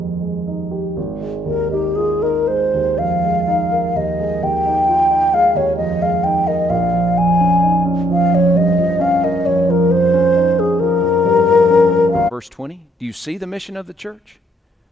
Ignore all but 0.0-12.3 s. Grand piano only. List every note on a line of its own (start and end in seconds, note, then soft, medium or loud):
0.00 0.99 D#2 soft
0.00 0.21 F2 soft
0.00 0.21 G#3 soft
0.00 0.47 D#4 soft
0.00 0.98 F4 soft
0.21 0.62 G#3 soft
0.47 0.87 D#4 soft
0.71 0.96 G4 soft
0.97 3.92 G#1 soft
1.21 1.60 G#3 soft
1.45 1.85 D#2 soft
1.71 2.11 D#4 soft
1.98 2.22 F4 soft
2.22 2.63 D#4 soft
2.48 2.89 G#3 soft
2.74 3.14 D#2 soft
3.00 3.24 F2 soft
3.23 3.62 G#3 soft
3.47 3.86 D#4 soft
3.71 4.09 A#4 soft
3.95 4.33 D#2 soft
4.19 4.56 G#3 soft
4.42 4.79 D#2 soft
4.65 5.02 D#4 soft
4.89 5.11 F4 soft
5.09 5.47 D#4 soft
5.33 5.70 G#3 soft
5.55 5.92 D#2 soft
5.78 6.02 F2 soft
6.02 6.39 G#3 soft
6.25 6.62 D#4 soft
6.47 6.71 A#4 soft
6.70 9.41 A#1 soft
6.94 7.32 F3 soft
7.19 7.56 F2 soft
7.41 7.78 C#4 soft
7.63 7.87 D#4 soft
7.85 8.23 C#4 soft
8.09 8.46 F3 soft
8.32 8.68 F2 soft
8.55 8.78 G2 soft
8.79 9.15 F3 soft
9.00 9.36 C#4 soft
9.23 9.59 A#4 soft
9.47 9.82 F2 soft
9.68 10.04 F3 soft
9.92 10.27 F2 soft
10.14 10.49 C#4 soft
10.36 10.57 D#4 soft
10.59 10.93 C#4 soft
10.81 11.16 F3 soft
11.02 11.37 F2 soft
11.25 11.47 G2 soft
11.48 11.82 F3 soft
11.70 12.04 C#4 soft
11.92 12.13 A#4 soft
12.14 12.30 G#1 soft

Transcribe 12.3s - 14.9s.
verse 20? Do you see the mission of the church?